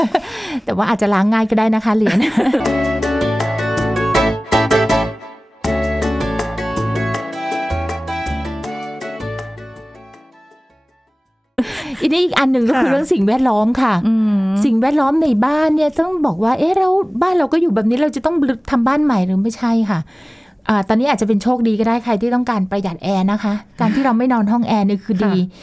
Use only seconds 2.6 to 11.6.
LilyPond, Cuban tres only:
\new Staff \with { instrumentName = "Cuban tres" } { \time 4/4 \key d \major \tempo 4 = 160 r4 fis'8 d'4 fis'4 cis''8 | <e' g' a'>8 r8 <e' g' a'>8 <e' g' a'>8 <e' g' a'>8 r4. | r4 fis'8 d'4 fis'4 cis''8~ | cis''8 e'4 cis'4 e'4 d'8 |
r4 fis'8 d'4 fis'4 cis''8~ | cis''8 e'4 cis'4 e'4 cis'8 | }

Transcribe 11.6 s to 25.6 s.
อีกนี้อีกอันหนึ่งก็คือเรื่องสิ่งแวดล้อมค่ะอืมสิ่งแวดล้อมในบ้านเนี่ยต้องบอกว่าเอ๊ะเราบ้านเราก็อยู่แบบนี้เราจะต้องทำบ้านใหม่หรือไม่ใช่ค่ะอ่าตอนนี้อาจจะเป็นโชคดีก็ได้ใครที่ต้องการประหยัดแอร์นะคะ การที่เราไม่นอนห้องแอร์นี่คือดี